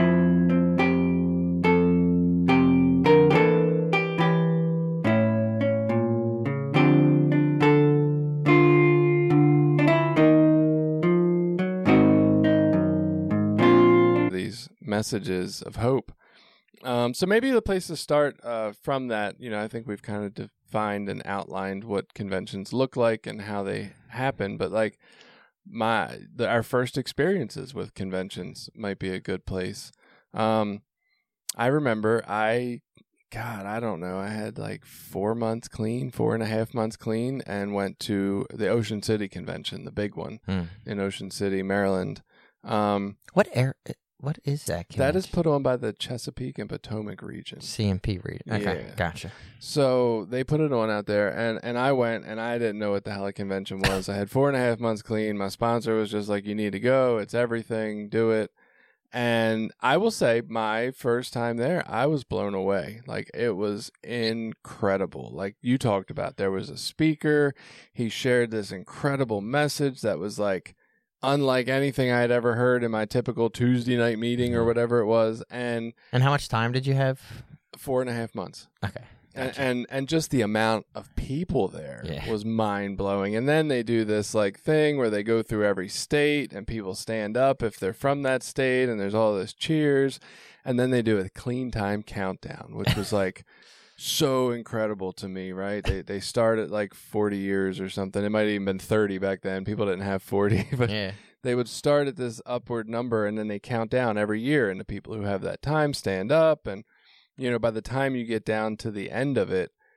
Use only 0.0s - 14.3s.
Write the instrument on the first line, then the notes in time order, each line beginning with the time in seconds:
hollow-body jazz guitar
Already playing: F2 F3 C4 E4
0.50 C4
0.78 F2 G4
1.64 F2 A4
2.48 C3 G4
3.04 D3 A#4
3.30 E3 A#3 D4 G4
3.35 A4
3.93 G4
4.18 E3 G4
5.04 A2 C#4 E4
5.61 C#4
5.89 A#2
6.46 C#3
6.74 D3 F3 C4 D4 G4
7.32 D4
7.61 D3 A4
8.46 D3 F4
9.30 D3
9.79 D4
9.88 E4
10.16 D#3 A#3 D#4
11.03 F3
11.59 F#3
11.85 G#2 D#3 C4 D#4 F#4
12.44 D#4
12.73 F#2
13.31 G#2
13.59 A#2 F3 C4 D4 F4
14.16 D4